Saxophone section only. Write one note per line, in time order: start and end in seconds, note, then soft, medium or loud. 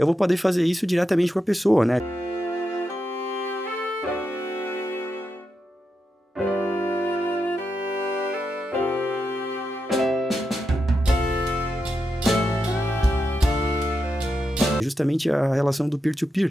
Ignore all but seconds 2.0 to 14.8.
2.00 2.84 A3 medium
2.00 2.84 C4 medium
2.00 2.85 F4 medium
2.88 4.01 C4 medium
2.88 3.66 G4 loud
3.67 4.05 A4 loud
4.05 5.57 A3 medium
4.05 5.57 C4 medium
4.05 5.61 F#4 medium
6.40 7.52 B3 medium
6.40 7.52 D4 medium
6.40 7.53 F4 medium
7.57 8.70 B3 medium
7.57 8.70 D4 medium
7.57 8.35 G4 loud
8.34 8.73 A4 loud
8.73 10.26 C4 medium
8.73 10.29 G4 medium
11.08 12.21 C4 medium
11.08 12.21 F4 medium
11.08 11.82 A4 loud
12.26 12.64 C#4 medium
12.26 12.64 E4 medium
12.26 12.62 A4 loud
12.66 13.39 C#4 medium
12.66 13.39 E4 medium
12.66 13.40 G4 loud
13.44 14.57 D4 medium
13.44 14.56 F4 medium
13.44 14.02 A4 loud
14.03 14.20 C5 medium
14.23 14.60 A#4 loud
14.62 14.80 F#4 medium
14.62 14.80 A4 medium
14.62 14.80 C5 loud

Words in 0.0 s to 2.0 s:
Eu vou poder fazer isso diretamente com a pessoa, né?